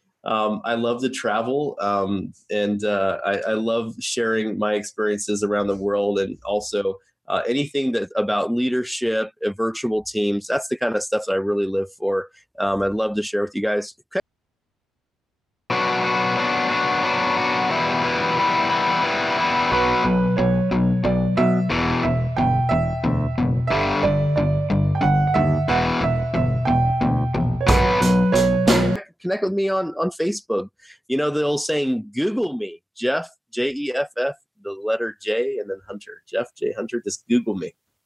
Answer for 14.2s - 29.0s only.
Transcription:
15.70 B2 F#3 B3 D4 F#4
16.04 B3 D4 F#4
16.37 F#3 B3 D4 F#4
16.69 B3 D4 F#4
17.03 F#3 B3 D4 F#4
17.37 B3 D4 F#4
17.70 E2 B2 E3 G3 B3 E4
18.04 E3 G3 B3 E4
18.37 E3 G3 B3 E4
18.69 E3 G3 B3 E4
19.03 E3 G3 B3 E4
19.37 E3 G3 B3 E4
19.71 B1 B2 F#3 B3 B4
20.04 B1 B2 F#3 B4
20.37 B1 B2 F#3 C#5
20.71 B1 B2 F#3
21.04 B1 B2 F#3 D5
21.37 B2 F#3 E5
21.70 E1 E2 B2 E3
22.03 E1 E2 B2 E5
22.37 G1 E2 B2 G5
22.69 E1 E2 B2 E5
23.04 D2 E2 B2
23.38 F#1 E2 B2
23.67 G1 G2 D3 E5
23.72 G3
24.03 G1 G2 D3 D5
24.36 G1 G2 D3 D5
24.70 G1 G2 D3
24.95 G5
25.01 G1 G2 D3 F#5
25.27 F#5
25.34 D#2 G2 D3 E5
25.68 E1 E2 B2 E3 F#5
26.01 E1 E2 B2 E5
26.34 G1 E2 B2 E5
26.65 E1 E2 B2 G5
27.01 D2 E2 B2
27.34 A#1 E2 B2
27.61 C#5
27.66 B1 B2 F#3 B3 B4, kick, closed hi-hat
28.00 B1 B2 F#3 B4, closed hi-hat
28.32 B1 B2 F#3 C#5, closed hi-hat
28.67 B1 B2 F#3, snare, closed hi-hat

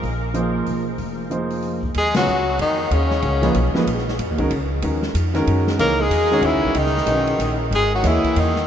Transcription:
0.03 A#1, open hi-hat
0.34 F3 A#3 D#4 G#4 C5, closed hi-hat
0.66 B1, open hi-hat
0.98 F1, open hi-hat
1.30 F3 A#3 D#4 G#4 C5, closed hi-hat
1.50 open hi-hat
1.62 open hi-hat
1.83 kick
1.94 D#2 G#3 G#4, ride
2.14 C#3 F#3 B3 F4 F#4 G#4, snare, ride
2.27 C#2, hi-hat pedal
2.59 F2 D#3 D#4, ride
2.91 D#2 C#3 C#4, ride
3.11 snare
3.22 C#2, ride
3.42 F3 A#3 D#4 G#4 B4, snare, ride
3.55 B1, hi-hat pedal, ride
3.74 F3 A#3 D#4 G#4 B4, snare
3.86 A#1, ride
3.98 snare
4.08 snare
4.19 F2, hi-hat pedal, ride
4.30 D#2
4.38 C#2 D#3 G#3 C#4 F#4 A#4, kick, ride
4.51 C#2, ride
4.82 D#2 D#3 G#3 C#4 F#4 A#4, ride
5.03 snare
5.14 F2, hi-hat pedal, ride
5.34 D#3 G#3 C#4 F#4 A#4, snare, ride
5.47 F#2, ride
5.67 snare
5.78 C#2 E3 A#3 D#4 G#4 A#4 C#5, ride
6.00 G#3 G#4
6.10 E2, hi-hat pedal, ride
6.31 D#3 G#3 C#4 F#4 C#5, snare
6.42 D#2 E3, ride
6.46 E4
6.54 C#2
6.65 B1
6.75 C#2 D#3, ride
6.79 D#4
6.86 snare
6.97 snare
7.06 B1 D#3 G#3 C#4 F#4 B4, hi-hat pedal, ride
7.27 ride
7.39 A#1, hi-hat pedal, ride
7.71 G#1 G#3, ride
7.75 G#4
7.94 F#3 F#4
8.02 D#2 E3 A#3 G#4 C#5 D#5, snare, hi-hat pedal, ride
8.07 E4
8.24 muted upright bass stroke, kick, ride
8.36 E2 D#3 D#4, ride
8.56 snare

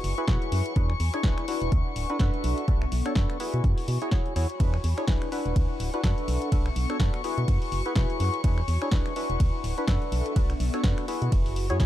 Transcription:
Already playing: B3 E4 F#4 G#4 B4 C#5 C#6
0.04 F#1, open hi-hat
0.18 E4 F#4 G#4 B4, closed hi-hat
0.24 G#5 B5, snare
0.28 B2 E4 F#4 G#4 B4, kick, closed hi-hat
0.42 closed hi-hat
0.52 F#2, open hi-hat
0.66 closed hi-hat
0.76 E2 D4 E4 G#4 B4, kick, closed hi-hat
0.90 finger snap
1.00 E2 F#5, open hi-hat
1.10 B4
1.14 D4 E4 G#4 C#5, finger snap, closed hi-hat
1.23 B1 D4 E4 G#4 B4, kick, snare, closed hi-hat
1.38 finger snap, closed hi-hat
1.48 D4 E4 F#4 B4, open hi-hat
1.62 E1, closed hi-hat
1.72 D2 D4, kick, closed hi-hat
1.79 A4
1.96 D1, open hi-hat
2.05 E5
2.10 D4 E4 F#4 B4, closed hi-hat
2.19 F#2 D4 F#4 A4 B4, kick, snare, closed hi-hat
2.34 closed hi-hat
2.44 B1 B3, open hi-hat
2.58 closed hi-hat
2.68 B1 D4 F#4 A4 B4, kick, closed hi-hat
2.82 finger snap
2.92 B1, open hi-hat
2.99 F#4 D5
3.06 D4 F#4 A4 C#5, finger snap, closed hi-hat
3.15 F#2 D4 F#4 A4 B4, kick, snare, closed hi-hat
3.30 finger snap, closed hi-hat
3.40 E4 F#4 G#4 B4, open hi-hat
3.54 B2, closed hi-hat
3.64 F#2, kick, closed hi-hat
3.78 open hi-hat
3.88 B2, open hi-hat
4.02 E4 F#4 G#4 C#5, closed hi-hat
4.08 C#5 G#5 B5, snare
4.12 E4 F#4 G#4 C#5, kick, closed hi-hat
4.26 closed hi-hat
4.36 E2 E4 F#4 G#4 C#5, open hi-hat
4.50 closed hi-hat
4.60 E2 D4 E4 G#4 B4 C#6, kick, closed hi-hat, ride
4.74 finger snap
4.84 E2, open hi-hat
4.98 D4 E4 G#4 C#5, finger snap, closed hi-hat
5.04 G#4 B4 F#5, kick, snare, closed hi-hat, ride
5.08 B1 D4 E4 B4
5.22 finger snap, closed hi-hat
5.32 D4 E4 F#4 B4, open hi-hat
5.46 E1, closed hi-hat
5.56 D2 D4, kick, closed hi-hat, ride
5.80 D1, open hi-hat
5.89 A4 E5
5.94 D4 E4 F#4 B4, closed hi-hat
6.04 F#2 D4 F#4 A4 B4, kick, snare, closed hi-hat, ride
6.18 closed hi-hat
6.28 B1 B3, open hi-hat
6.42 closed hi-hat
6.52 B1 D4 F#4 A4 B4, kick, closed hi-hat, ride
6.66 finger snap
6.76 B1, open hi-hat
6.83 F#4 D5
6.90 D4 F#4 A4 C#5, finger snap, closed hi-hat
7.00 F#2 D4 F#4 B4, kick, snare, closed hi-hat, ride
7.14 finger snap, closed hi-hat
7.24 E4 F#4 G#4 B4, open hi-hat
7.38 B2, closed hi-hat
7.48 F#2, kick, closed hi-hat, ride
7.62 open hi-hat
7.72 F#1, open hi-hat
7.86 E4 F#4 G#4 B4 C#5, closed hi-hat
7.92 B2 E4 F#4 G#4 B4 G#5 B5, kick, snare, closed hi-hat, ride
8.10 closed hi-hat
8.20 F#2, open hi-hat
8.34 closed hi-hat
8.44 E2 D4 E4 G#4 B4, kick, closed hi-hat, ride
8.58 finger snap
8.68 E2, open hi-hat
8.82 D4 E4 G#4 C#5, finger snap, closed hi-hat
8.88 B4 F#5, snare, closed hi-hat, ride
8.92 B1 D4 E4 G#4 B4, kick
9.06 finger snap, closed hi-hat
9.16 D4 E4 F#4 B4, open hi-hat
9.30 E1, closed hi-hat
9.40 D2 D4, kick, closed hi-hat, ride
9.63 D1 A4, open hi-hat
9.74 E5
9.78 D4 E4 F#4 B4, closed hi-hat
9.88 F#2 D4 F#4 A4 B4, kick, snare, closed hi-hat, ride
10.02 closed hi-hat
10.12 B1 B3, open hi-hat
10.26 closed hi-hat
10.31 D5
10.36 B1 D4 F#4 A4 B4, kick, closed hi-hat, ride
10.50 finger snap, closed hi-hat
10.60 B1, open hi-hat
10.67 F#4
10.74 D4 F#4 A4 C#5, finger snap, closed hi-hat
10.84 F#2 D4 F#4 B4, kick, snare, closed hi-hat, ride
10.98 finger snap, closed hi-hat
11.08 E4 F#4 G#4 B4, open hi-hat
11.22 B2, closed hi-hat
11.32 F#1, kick, closed hi-hat, ride
11.46 G#5, open hi-hat
11.55 B5, open hi-hat
11.70 F#2 E4 F#4 G#4 C#5, closed hi-hat
11.76 E4 F#4 G#4 C#5, kick, snare, closed hi-hat, ride

